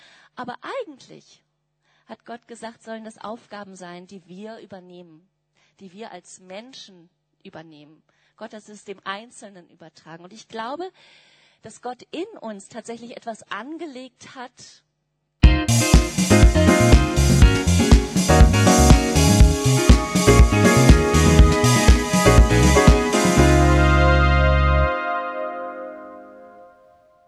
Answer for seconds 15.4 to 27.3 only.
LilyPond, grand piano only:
\new Staff \with { instrumentName = "Grand piano" } { \time 4/4 \key des \major \tempo 4 = 121 r4. r16 <aes c' ees' f'>16 r8 <aes c' ees' f'>4. | r4. r16 <bes des' ees' ges'>16 r8 <bes des' ees' ges'>4 r8 | r4. r16 <bes des' f' aes'>16 r8 <bes des' f' aes'>4 r8 | r4. r16 <des' ees' ges' aes'>16 r8. <des' ees' ges' aes'>8 r16 <aes c' ees' f'>8 |
<aes c' ees' f'>1~ | <aes c' ees' f'>1 | }